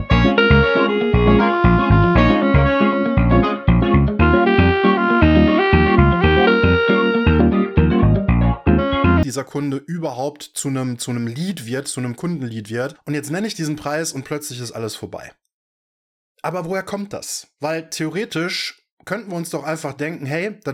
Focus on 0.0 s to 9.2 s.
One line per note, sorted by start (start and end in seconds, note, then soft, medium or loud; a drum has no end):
0.01 muted clean electric guitar stroke soft
0.10 0.22 A#1 medium
0.10 0.20 A#3 medium
0.10 0.31 C#4 loud
0.10 0.31 C#5 loud
0.10 muted clean electric guitar stroke soft
0.24 0.45 G#3 medium
0.24 0.45 C4 medium
0.24 0.45 C#4 medium
0.24 0.45 F4 medium
0.24 0.36 F4 medium
0.24 0.36 G#4 medium
0.24 0.37 C#5 medium
0.37 0.85 A#4 loud
0.37 muted clean electric guitar stroke soft
0.50 0.60 C#2 medium
0.50 0.58 G#3 medium
0.50 0.60 A#3 medium
0.50 0.60 A#4 medium
0.62 0.83 C#4 loud
0.62 0.83 C#5 loud
0.62 muted clean electric guitar stroke soft
0.75 0.96 G#3 medium
0.75 0.84 G#3 medium
0.75 0.96 C4 medium
0.75 0.96 C#4 medium
0.75 0.97 F4 medium
0.75 0.87 F4 medium
0.75 0.87 G#4 medium
0.75 0.88 C#5 medium
0.88 1.12 G#4 medium
0.88 muted clean electric guitar stroke soft
1.01 1.09 A#3 medium
1.01 muted clean electric guitar stroke soft
1.14 1.34 A#1 medium
1.14 1.42 G#4 medium
1.14 muted clean electric guitar stroke soft
1.26 1.47 G#3 medium
1.26 1.35 G#3 medium
1.26 1.47 C4 medium
1.26 1.47 C#4 medium
1.26 1.36 C#4 medium
1.26 1.47 F4 medium
1.26 1.36 C#5 medium
1.26 muted clean electric guitar stroke soft
1.39 1.48 G#3 medium
1.39 1.47 A#3 medium
1.39 1.55 F4 medium
1.39 1.90 F4 loud
1.39 1.54 G#4 medium
1.39 1.47 A#4 medium
1.39 1.52 C#5 medium
1.54 muted clean electric guitar stroke soft
1.64 1.75 A#1 medium
1.64 1.73 F3 medium
1.64 muted clean electric guitar stroke soft
1.78 1.98 G#3 medium
1.78 1.99 C4 medium
1.78 1.99 C#4 medium
1.78 1.99 F4 medium
1.78 1.89 F4 medium
1.78 1.90 G#4 medium
1.78 1.90 C#5 medium
1.78 muted clean electric guitar stroke soft
1.90 2.01 G#1 medium
1.90 2.18 F4 medium
1.90 muted clean electric guitar stroke soft
2.04 2.11 F3 medium
2.04 muted clean electric guitar stroke soft
2.15 2.26 A#1 loud
2.15 2.24 A#3 medium
2.15 2.36 C#4 loud
2.15 2.44 D#4 medium
2.15 2.36 C#5 loud
2.15 muted clean electric guitar stroke soft
2.29 2.50 G#3 medium
2.29 2.50 C4 medium
2.29 2.50 C#4 medium
2.29 2.50 F4 medium
2.29 2.39 F4 medium
2.29 2.40 G#4 medium
2.29 2.40 C#5 medium
2.40 2.55 C#4 medium
2.40 muted clean electric guitar stroke soft
2.54 2.64 C#2 loud
2.54 2.63 G#3 medium
2.54 2.64 A#3 medium
2.54 3.28 C#4 medium
2.54 2.64 A#4 medium
2.54 muted clean electric guitar stroke medium
2.65 2.86 C#4 loud
2.65 2.86 C#5 loud
2.65 muted clean electric guitar stroke soft
2.80 3.01 G#3 medium
2.80 2.88 G#3 medium
2.80 3.01 C4 medium
2.80 3.01 C#4 medium
2.80 3.01 F4 medium
2.80 2.91 F4 medium
2.80 2.91 G#4 medium
2.80 2.92 C#5 medium
2.92 muted clean electric guitar stroke soft
3.05 3.13 A#3 medium
3.05 muted clean electric guitar stroke soft
3.17 3.38 A#1 medium
3.17 muted clean electric guitar stroke soft
3.30 3.52 G#3 medium
3.30 3.39 G#3 medium
3.30 3.52 C4 medium
3.30 3.40 C#4 medium
3.30 3.52 C#4 medium
3.30 3.52 F4 loud
3.30 3.40 C#5 medium
3.30 muted clean electric guitar stroke soft
3.42 3.51 G#3 medium
3.42 3.52 G#3 medium
3.42 3.58 F4 medium
3.42 3.56 G#4 medium
3.42 3.51 G#4 medium
3.42 3.55 D#5 medium
3.56 muted clean electric guitar stroke soft
3.68 3.79 A#1 medium
3.68 3.77 F3 medium
3.68 muted clean electric guitar stroke soft
3.81 4.02 G#3 medium
3.81 4.03 C4 medium
3.81 4.03 C#4 medium
3.81 4.03 F4 loud
3.81 3.93 F4 medium
3.81 3.94 G#4 medium
3.81 3.94 C#5 loud
3.81 muted clean electric guitar stroke soft
3.94 4.05 C#2 medium
3.94 muted clean electric guitar stroke soft
4.08 4.15 G#3 medium
4.08 muted clean electric guitar stroke soft
4.19 4.30 D#2 loud
4.19 4.28 A#3 medium
4.19 4.44 F4 medium
4.19 muted clean electric guitar stroke soft
4.32 4.53 G3 medium
4.32 4.54 A#3 medium
4.32 4.54 C#4 medium
4.32 4.54 F4 medium
4.32 4.43 F4 medium
4.32 4.44 G4 medium
4.32 4.45 C#5 medium
4.45 4.99 G4 medium
4.45 muted clean electric guitar stroke soft
4.58 4.68 F2 loud
4.58 4.67 G3 medium
4.58 muted clean electric guitar stroke medium
4.70 muted clean electric guitar stroke soft
4.84 5.05 G3 medium
4.84 4.92 G3 medium
4.84 5.05 A#3 medium
4.84 5.05 C#4 medium
4.84 5.05 F4 medium
4.84 4.94 F4 medium
4.84 4.95 G4 medium
4.84 4.95 C#5 medium
4.95 5.23 F4 medium
4.95 muted clean electric guitar stroke soft
5.09 5.18 A#3 medium
5.09 muted clean electric guitar stroke soft
5.20 5.43 D#2 loud
5.20 5.60 D#4 loud
5.20 muted clean electric guitar stroke soft
5.34 5.56 G3 medium
5.34 5.43 G3 medium
5.34 5.56 A#3 medium
5.34 5.56 C#4 medium
5.34 5.56 F4 medium
5.34 muted clean electric guitar stroke medium
5.46 5.56 G3 medium
5.46 5.62 F4 medium
5.46 5.60 G4 medium
5.46 5.59 C#5 medium
5.59 5.97 G4 loud
5.59 muted clean electric guitar stroke soft
5.72 5.84 D#2 loud
5.72 5.81 F3 medium
5.72 muted clean electric guitar stroke soft
5.85 6.07 G3 medium
5.85 6.07 A#3 medium
5.85 6.07 C#4 medium
5.85 5.97 F4 medium
5.85 6.07 F4 medium
5.85 5.98 G4 medium
5.85 5.98 C#5 medium
5.85 muted clean electric guitar stroke soft
5.97 6.09 C#2 medium
5.97 6.23 F4 medium
5.97 muted clean electric guitar stroke soft
6.12 6.20 F3 medium
6.12 muted clean electric guitar stroke soft
6.21 6.35 D#2 loud
6.21 6.32 A#3 medium
6.21 6.47 G4 loud
6.21 muted clean electric guitar stroke soft
6.36 6.58 G3 medium
6.36 6.58 A#3 medium
6.36 6.58 C#4 medium
6.36 6.58 F4 medium
6.36 6.48 F4 medium
6.36 6.48 G4 medium
6.36 6.49 C#5 medium
6.47 7.46 A#4 loud
6.47 muted clean electric guitar stroke medium
6.62 6.73 F2 medium
6.62 6.71 G3 medium
6.62 muted clean electric guitar stroke soft
6.74 muted clean electric guitar stroke soft
6.87 7.09 G3 medium
6.87 6.96 G3 medium
6.87 7.09 A#3 medium
6.87 7.09 C#4 medium
6.87 6.99 F4 medium
6.87 7.10 F4 medium
6.87 7.00 G4 medium
6.87 7.00 C#5 medium
7.00 muted clean electric guitar stroke soft
7.14 7.22 A#3 medium
7.14 muted clean electric guitar stroke soft
7.26 7.47 D#2 medium
7.26 muted clean electric guitar stroke soft
7.39 7.60 G3 medium
7.39 7.48 G3 medium
7.39 7.60 A#3 medium
7.39 7.60 C#4 medium
7.39 7.60 F4 loud
7.39 muted clean electric guitar stroke soft
7.51 7.60 G3 medium
7.51 7.67 F4 medium
7.51 7.65 G4 medium
7.51 7.76 G4 medium
7.51 7.64 D#5 medium
7.65 muted clean electric guitar stroke soft
7.77 7.88 D#2 medium
7.77 7.86 F3 medium
7.77 8.01 A#4 medium
7.77 muted clean electric guitar stroke medium
7.90 8.11 G3 medium
7.90 8.11 A#3 medium
7.90 8.11 C#4 medium
7.90 8.12 F4 medium
7.90 8.01 F4 medium
7.90 8.01 G4 medium
7.90 8.02 C#5 medium
7.90 muted clean electric guitar stroke soft
8.02 8.13 G#1 medium
8.02 8.26 D#5 medium
8.02 muted clean electric guitar stroke soft
8.16 8.23 G3 medium
8.16 muted clean electric guitar stroke soft
8.28 8.49 A#1 medium
8.28 muted clean electric guitar stroke soft
8.41 8.51 F4 medium
8.41 8.52 G#4 medium
8.41 8.52 C#5 medium
8.52 muted clean electric guitar stroke soft
8.66 8.77 D#2 medium
8.66 8.82 G#3 medium
8.66 8.82 C4 medium
8.66 8.82 C#4 medium
8.66 8.82 F4 loud
8.66 muted clean electric guitar stroke soft
8.78 9.02 C#4 medium
8.78 muted clean electric guitar stroke soft
8.92 9.03 F4 medium
8.92 9.03 G#4 medium
8.92 9.04 C#5 medium
8.92 muted slap bass stroke soft
9.04 9.23 F2 medium
9.04 9.15 G#3 medium
9.04 9.15 C4 medium
9.04 9.15 C#4 medium
9.04 9.19 F4 medium
9.04 9.16 F4 medium
9.04 muted clean electric guitar stroke soft
9.17 9.23 D#4 medium
9.17 muted clean electric guitar stroke soft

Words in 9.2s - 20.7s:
dieser Kunde überhaupt zu einem zu einem Lead wird, zu einem Kundenlied wird. Und jetzt nenne ich diesen Preis und plötzlich ist alles vorbei. Aber woher kommt das? Weil theoretisch könnten wir uns doch einfach denken, hey, da